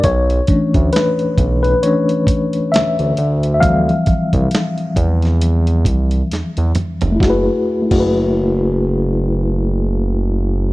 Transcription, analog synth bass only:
X:1
M:4/4
L:1/16
Q:"Swing 16ths" 1/4=67
K:F#m
V:1 name="Analog synth bass" clef=bass
B,,,2 z D,, z2 B,,,2 z4 D,, D,, D,,2- | D,,2 z =C,, z2 E,,4 C,,2 E,, E,, z =F,,, | F,,, z2 F,,,12- F,,, |]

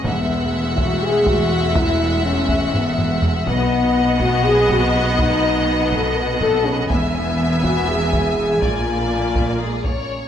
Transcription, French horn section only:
X:1
M:7/8
L:1/8
Q:1/4=122
K:E
V:1 name="French horn section"
B,3 F G F2 | E2 C2 B,2 z | B,3 F G F2 | D3 A B A C |
B,3 F G3 | ^E4 G, C2 |]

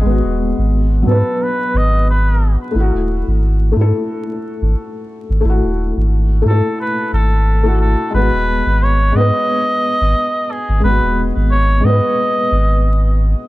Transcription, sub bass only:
X:1
M:4/4
L:1/16
Q:"Swing 16ths" 1/4=89
K:G#phr
V:1 name="Sub bass" clef=bass
G,,, D,,,2 G,,,3 G,, z3 G,,,4- G,,, z | G,,, D,,,2 G,,,3 G,, z4 G,,, z3 G,,, | G,,, D,,,2 G,,,3 G,, z3 G,,,4- G,,, z | G,,, D,,,2 G,,,3 G,, z4 G,,, z3 G,,, |
G,,, D,,,2 G,,,3 G,, z3 G,,,4- G,,, z |]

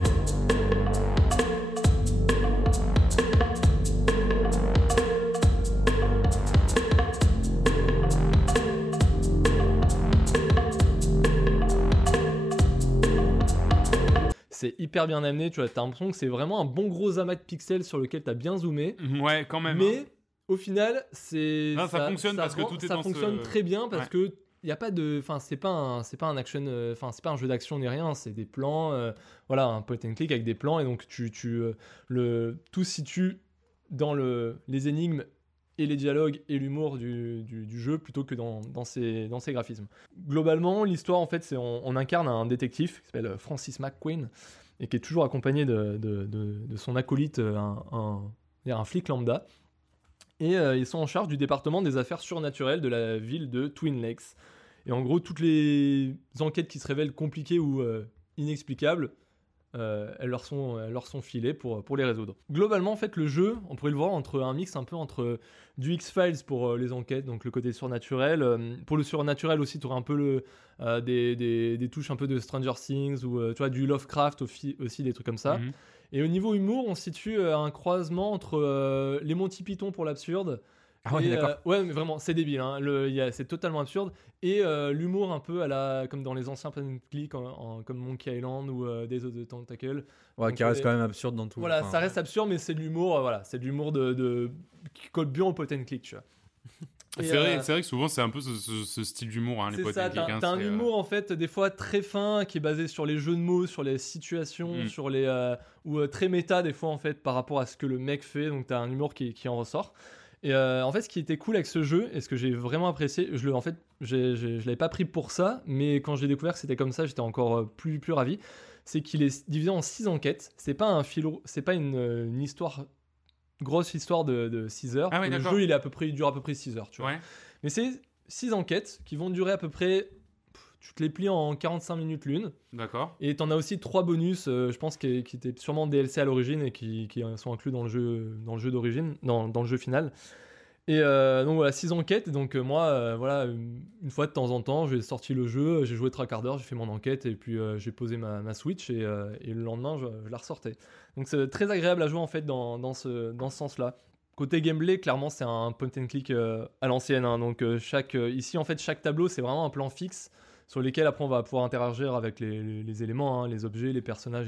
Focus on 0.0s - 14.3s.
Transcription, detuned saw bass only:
X:1
M:4/4
L:1/16
Q:"Swing 16ths" 1/4=134
K:Gm
V:1 name="Detuned saw bass" clef=bass
G,,,12 z4 | G,,,12 z4 | G,,,12 z4 | G,,,12 z4 |
F,,,12 z4 | F,,,12 z4 | F,,,12 z4 | F,,,12- F,,, E,,, A,,,2 |]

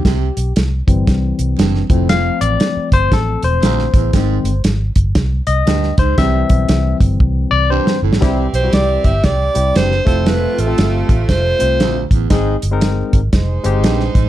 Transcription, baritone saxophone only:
X:1
M:4/4
L:1/8
Q:"Swing" 1/4=118
K:C
V:1 name="Baritone saxophone" clef=bass
C, z4 z G,, A,, | F,, z4 z D,, E,, | _A,, z4 z G,, A,, | C, z4 z G,, A,, |
C, z4 z G,, A,, | F,, z4 z D,, E,, | _A,, z4 z G,, A,, |]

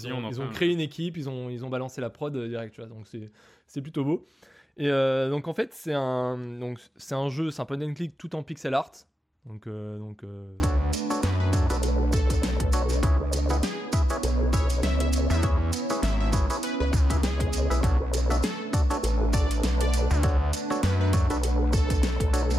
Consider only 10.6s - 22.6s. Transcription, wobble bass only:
X:1
M:4/4
L:1/16
Q:"Swing 16ths" 1/4=100
K:Bdor
V:1 name="Wobble bass" clef=bass
z6 z B,,,6 B,,,3 | z C,,3 z4 B,,,4 C,,3 z | z8 z C,, z2 C,,3 B,,, | z B,,,3 z4 A,,,4 B,,,3 z |
z6 z B,,,6 B,,,3 |]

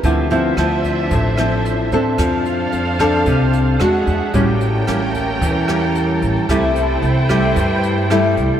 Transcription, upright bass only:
X:1
M:4/4
L:1/16
Q:1/4=112
K:C
V:1 name="Upright bass" clef=bass
D,,4 D,,4 A,,,6 E,, z | F,,4 F,,4 C,,4 E,,2 E,, z | A,,,4 A,,,4 E,,6 A,,, z | C,,4 C,,4 G,,6 C,, z |]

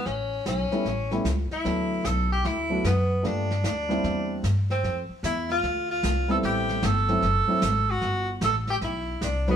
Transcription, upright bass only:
X:1
M:4/4
L:1/8
Q:"Swing" 1/4=151
K:Dmix
V:1 name="Upright bass" clef=bass
A,,,2 B,,, z A,,,2 ^C,, z | D,,2 B,,,2 D,,2 F,,2 | G,,2 D,,2 E,,2 G,,2 | =F,, z E,,2 D,,2 C,,2 |
A,,,2 G,,,2 F,,, z ^G,,,2 | G,,,2 A,,,2 B,,,2 C,,2 |]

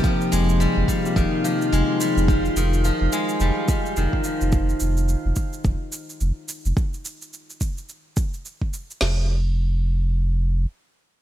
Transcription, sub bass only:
X:1
M:4/4
L:1/16
Q:"Swing 16ths" 1/4=107
K:Fm
V:1 name="Sub bass" clef=bass
z2 F,,,2 z F,,, z2 F,,, z3 F,,, z2 F,,,- | F,,, z F,,,2 z F,,, z2 F,,, z3 F,,, z2 F,,,- | F,,, z F,,,2 z F,,, z2 F,,, z3 F,,, z2 F,,, | z16 |
F,,,12 z4 |]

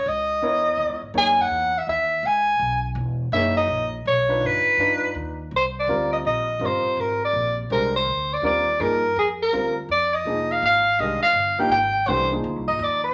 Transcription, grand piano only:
X:1
M:3/4
L:1/8
Q:"Swing" 1/4=165
K:F#mix
V:1 name="Grand piano"
z2 [B,EAc]3 z | [A,DGc]3 z3 | z6 | [A,DGc]3 z2 [=D^D^EB]- |
[=D^D^EB]2 [=D_E=FB]3 z | [K:Cm] z2 [G,CFB]3 z | [G,CFB]4- [G,CFB] z | [A,DGc] z3 [G,CFB] z |
[F,B,EA] z3 [G,CFB] z | z2 [F,B,EA]3 z | [E,A,DG] z2 [F,B,EG] z2 | [=E,=A,DG] [F,B,_E_A]4 z |]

